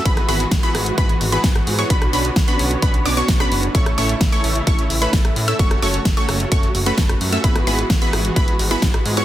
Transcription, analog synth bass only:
X:1
M:4/4
L:1/8
Q:1/4=130
K:Emix
V:1 name="Analog synth bass" clef=bass
G,,, G,,, G,,, G,,, G,,, G,,, G,,, G,, | B,,, B,,, B,,, B,,, B,,, B,,, B,,, F,,, | A,,, A,,, A,,, A,,, A,,, A,,, A,,, A,, | F,,, F,,, F,,, F,,, F,,, F,,, F,,, F,, |
G,,, G,,, G,,, G,,, G,,, G,,, G,,, G,, |]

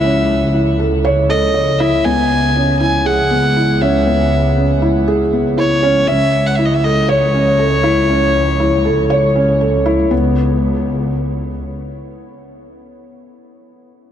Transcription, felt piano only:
X:1
M:4/4
L:1/8
Q:1/4=119
K:Bmix
V:1 name="Felt piano"
C z E A c A c E | B, z C E G B, E C | B, z C E G B, E C | C z E A c C A E |
C z E A c C A E | B, z6 z | z8 |]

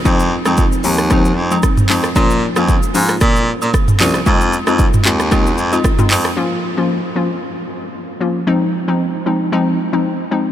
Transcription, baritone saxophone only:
X:1
M:4/4
L:1/16
Q:"Swing 16ths" 1/4=114
K:Bbm
V:1 name="Baritone saxophone" clef=bass
F,,3 F,,2 z E,,4 F,,2 z2 F,,2 | B,,3 F,,2 z A,,2 B,,3 B,, z2 C,,2 | F,,3 F,,2 z E,,4 F,,2 z2 F,,2 | z16 |
z16 |]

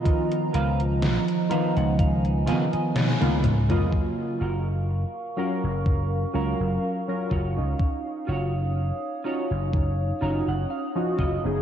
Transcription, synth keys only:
X:1
M:4/4
L:1/16
Q:"Swing 16ths" 1/4=62
K:Gb
V:1 name="Synth keys"
[E,CF]6 [E,F,C]4 [E,F,C]3 [E,B,CF] z [D,G,B,F]- | [D,G,B,F]2 z4 [G,DBf]4 [G,DBf]3 [G,DFB] z [DE]- | [DE]6 [DE]4 [DE]3 [F,DEG] z [G,CEA] |]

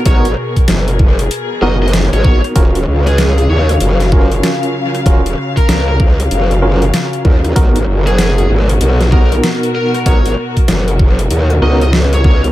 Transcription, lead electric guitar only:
X:1
M:4/4
L:1/16
Q:"Swing 16ths" 1/4=96
K:Abdor
V:1 name="Lead electric guitar"
d z8 z e e z d d z | z3 A A2 d z8 z | z3 B B B z8 z2 | z3 A A2 z4 B z3 B z |
d z8 z e e z d d z |]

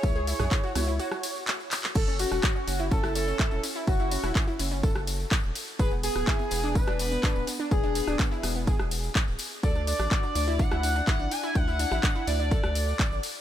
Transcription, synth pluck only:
X:1
M:4/4
L:1/16
Q:1/4=125
K:F#m
V:1 name="Synth pluck"
E G E G E F E E F6- F z | A C C C F C C E C E C C E C C E | C E C E C E C C A6- A z | G B, B, B, E B, B, D B, D B, B, D B, B, D |
B, D B, D B, E B, B, G6- G z | A D D D F D D E D E D D E D D E | D E D E D E D D A6- A z |]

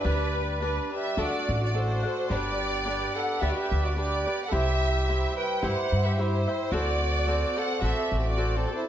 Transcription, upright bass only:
X:1
M:4/4
L:1/16
Q:"Swing" 1/4=108
K:G
V:1 name="Upright bass" clef=bass
D,,8 D,, z A,,,6 | G,,,8 D,, z D,,6 | C,,8 G,, z G,,6 | D,,8 A,,, z A,,,6 |]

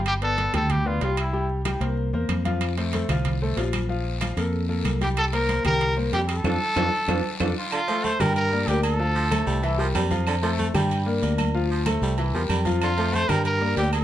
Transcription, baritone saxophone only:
X:1
M:4/4
L:1/8
Q:1/4=188
K:F
V:1 name="Baritone saxophone" clef=bass
z8 | z8 | z8 | z8 |
z8 | z8 | D, F, A, G,4- G,- | G, F,2 G,2 F, G,2 |
D, F, A, G,4- G,- | G, F,2 G,2 F, G,2 | D, F, A, G,4- G, |]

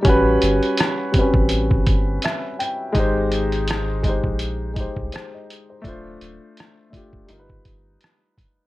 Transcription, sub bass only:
X:1
M:4/4
L:1/16
Q:"Swing 16ths" 1/4=83
K:Ablyd
V:1 name="Sub bass" clef=bass
=A,,,2 G,,, z4 A,,,3 G,,,2 z4 | A,,,6- A,,, B,,,4 C,, z4 | D,,,2 D,,, z4 _F,,, G,,,2 G,,,2 z4 |]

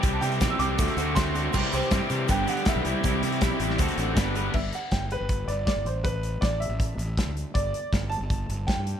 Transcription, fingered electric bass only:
X:1
M:4/4
L:1/16
Q:1/4=160
K:G
V:1 name="Fingered electric bass" clef=bass
C,,2 C,2 B,,, z C,,2 D,, z D,,6 | C,, z C,, z G,, z C,2 G,,,2 z3 B,,, C,, z | C,,2 C,2 B,,, z A,,,2 D,, z A,,,2 G,,,4 | G,,,2 z2 G,,,3 G,,,3 G,,,2 z G,,, A,,,2- |
A,,,4 A,,,3 A,,,3 A,,,2 z D,,2 z | G,,,2 z2 G,,,3 G,,,3 G,,,2 z G,,2 z |]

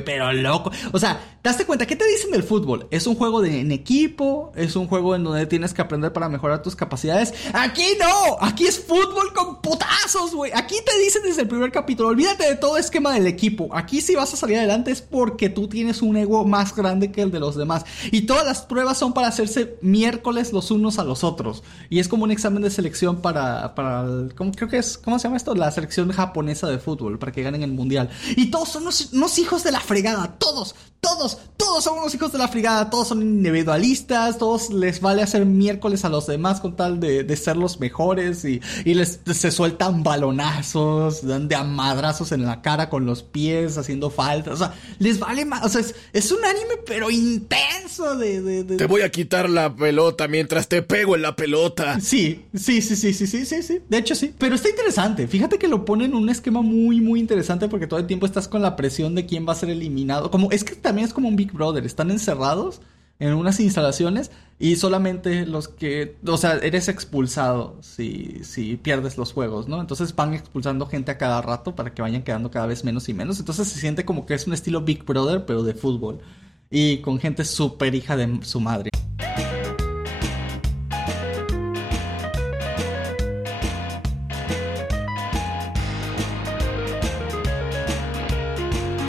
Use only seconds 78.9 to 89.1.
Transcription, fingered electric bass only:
X:1
M:4/4
L:1/8
Q:"Swing" 1/4=141
K:Db
V:1 name="Fingered electric bass" clef=bass
A,,,2 C,,2 E,,2 C,,2 | D,,2 F,,2 A,,2 F,,2 | D,,2 F,,2 A,,2 F,,2 | D,,2 F,,2 A,,2 F,,2 |
A,,,2 A,,,2 A,,,2 E,,2 | D,,2 D,,2 D,,2 G,,,2 |]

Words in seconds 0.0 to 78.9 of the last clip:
Pero loco. O sea, ¿te das cuenta? ¿Qué te dicen del fútbol? Es un juego de, en equipo. Es un juego en donde tienes que aprender para mejorar tus capacidades. Aquí no. Aquí es fútbol con putazos, güey. Aquí te dicen desde el primer capítulo. Olvídate de todo esquema del equipo. Aquí si vas a salir adelante es porque tú tienes un ego más grande que el de los demás. Y todas las pruebas son para hacerse miércoles los unos a los otros. Y es como un examen de selección para, para el, ¿cómo, creo que es, ¿cómo se llama esto? La selección japonesa de fútbol, para que ganen el mundial. Y todos son unos, unos hijos de la fregada, todos, todos, todos son unos hijos de la frigada, todos son individualistas, todos les vale hacer miércoles a los demás con tal de, de ser los mejores y, y les se sueltan balonazos, dan de amadrazos en la cara con los pies haciendo falta, o sea, les vale más, o sea, es, es un anime pero intenso de, de, de- Te voy a quitar la pelota mientras te pego en la pelota. Sí, sí, sí, sí, sí, sí, sí, sí. De hecho, sí. Pero está interesante. Fíjate que lo ponen en un esquema muy, muy interesante porque todo el tiempo estás con la presión de quién va a ser eliminado. Como, es que también es como un Big Brother. Están encerrados en unas instalaciones y solamente los que, o sea, eres expulsado si, si pierdes los juegos, ¿no? Entonces van expulsando gente a cada rato para que vayan quedando cada vez menos y menos. Entonces se siente como que es un estilo Big Brother, pero de fútbol. Y con gente súper hija de su madre.